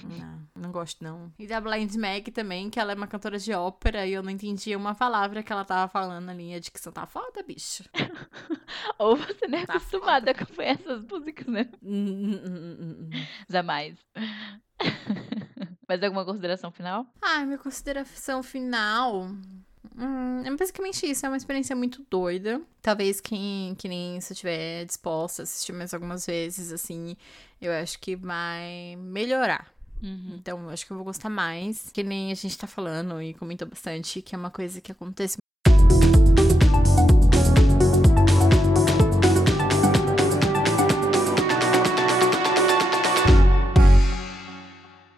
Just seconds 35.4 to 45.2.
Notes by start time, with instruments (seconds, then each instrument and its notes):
35.65 synth drone F#2 E3, synth stab E3 B3 E4, analog polysynth E4, analog synth pad E4 B4 G5 B5, synth arpeggio sound F#4, kick, snare, riser, cabasa
35.79 analog synth bass E1, cabasa
35.90 analog synth bass E1, synth arpeggio sound F#4, open hi-hat, mid tom
36.02 analog synth bass E1, synth stab E3 B3 E4, snare, cabasa
36.14 synth arpeggio sound A4, kick, cabasa
36.26 analog synth bass E1, cabasa
36.38 analog synth bass E1, synth arpeggio sound G4, snare, open hi-hat
36.50 analog synth bass E1, synth arpeggio sound F#4, mid tom, cabasa
36.61 analog polysynth D4, kick, snare, cabasa
36.74 analog synth bass E1, synth arpeggio sound A5, cabasa
36.85 analog synth bass F#1, open hi-hat
36.97 analog synth bass E1, synth arpeggio sound F#5, cabasa
37.09 synth arpeggio sound F#4, kick, mid tom, cabasa
37.21 analog synth bass E1, cabasa
37.33 analog synth bass E1, analog polysynth C#4, synth arpeggio sound F#4, snare, open hi-hat
37.45 analog synth bass E1, cabasa
37.56 synth stab F#3 C#4 F#4, analog synth pad F#4 C#5 A5 C#6, synth arpeggio sound A4, kick, snare, cabasa
37.69 analog synth bass F#1, mid tom, cabasa
37.80 analog synth bass F#1, synth arpeggio sound F#4, open hi-hat
37.93 analog synth bass F#1, synth stab F#3 C#4 F#4, synth arpeggio sound F#4, cabasa
38.04 analog polysynth E4, kick, cabasa
38.17 analog synth bass F#1, synth arpeggio sound A5, cabasa
38.28 analog synth bass F#1, snare, open hi-hat, mid tom
38.40 analog synth bass F#1, synth arpeggio sound F#5, cabasa
38.52 synth arpeggio sound F#4, kick, snare, cabasa
38.64 analog synth bass F#1, cabasa
38.76 analog synth bass G1, synth arpeggio sound F#4, open hi-hat
38.87 analog synth bass F#1, snare, mid tom, cabasa
39.00 synth arpeggio sound A4, kick, cabasa
39.12 analog synth bass F#1, cabasa
39.23 analog synth bass F#1, synth arpeggio sound F#4, snare, open hi-hat
39.36 analog synth bass F#1, synth arpeggio sound F#4, cabasa
39.47 synth stab G3 D4 G4, analog polysynth G4, analog synth pad D5 G5 B5 D6, kick, snare, cabasa
39.59 analog synth bass G1, synth arpeggio sound A5, cabasa
39.71 analog synth bass G1, snare, open hi-hat
39.83 analog synth bass G1, synth stab G3 D4 G4, synth arpeggio sound F#5, cabasa
39.95 synth arpeggio sound F#4, kick, snare, cabasa
40.07 analog synth bass G1, mid tom, cabasa
40.19 analog synth bass G1, synth arpeggio sound F#4, snare, open hi-hat
40.31 analog synth bass G1, cabasa
40.42 synth stab G3 D4 G4, analog polysynth G4, kick, snare, cabasa
40.55 analog synth bass G1, synth arpeggio sound A5, cabasa
40.66 analog synth bass A1, snare, open hi-hat, mid tom
40.78 analog synth bass G1, synth stab G3 D4 G4, synth arpeggio sound F#5, cabasa
40.90 synth arpeggio sound F#4, kick, snare, cabasa
41.02 analog synth bass G1, cabasa
41.14 analog synth bass G1, synth arpeggio sound F#4, snare, open hi-hat
41.26 analog synth bass G1, mid tom, cabasa
41.38 synth stab F#3 D4 F#4, analog polysynth F#4, analog synth pad F#4 D5, kick, snare, cabasa
41.50 analog synth bass B1, synth arpeggio sound A5, snare, cabasa
41.61 analog synth bass B1, snare, open hi-hat
41.74 analog synth bass B1, synth stab F#3 D4 F#4, synth arpeggio sound F#5, snare, cabasa
41.85 synth stab F#3 D4 F#4, analog polysynth F#4, kick, snare, cabasa
41.97 analog synth bass B1, synth arpeggio sound A5, snare, cabasa
42.09 analog synth bass B1, snare, open hi-hat
42.21 analog synth bass B1, synth stab F#3 D4 F#4, synth arpeggio sound F#5, snare, cabasa
42.33 synth stab F#3 D4 F#4, analog polysynth F#4, kick, snare, cabasa
42.45 analog synth bass B1, synth arpeggio sound A5, snare, mid tom, cabasa
42.57 analog synth bass C#2, synth stab F#3 D4 F#4, analog polysynth F#4, snare, open hi-hat
42.69 analog synth bass B1, synth arpeggio sound A5, snare, cabasa
42.80 synth stab F#3 D4 F#4, analog polysynth F#4, kick, snare, cabasa
42.93 analog synth bass B1, synth arpeggio sound A5, snare, cabasa
43.04 analog synth bass B1, synth stab F#3 D4 F#4, analog polysynth F#4, snare, open hi-hat, mid tom
43.17 analog synth bass B1, synth arpeggio sound A5, snare, cabasa
43.28 analog synth bass F#1, synth stab F#3 C#4 F#4, analog polysynth C#4, synth arpeggio sound F#4, kick, snare
43.76 analog synth bass F#1, synth stab F#3 C#4 F#4, analog polysynth C#4, synth arpeggio sound F#4, kick, crash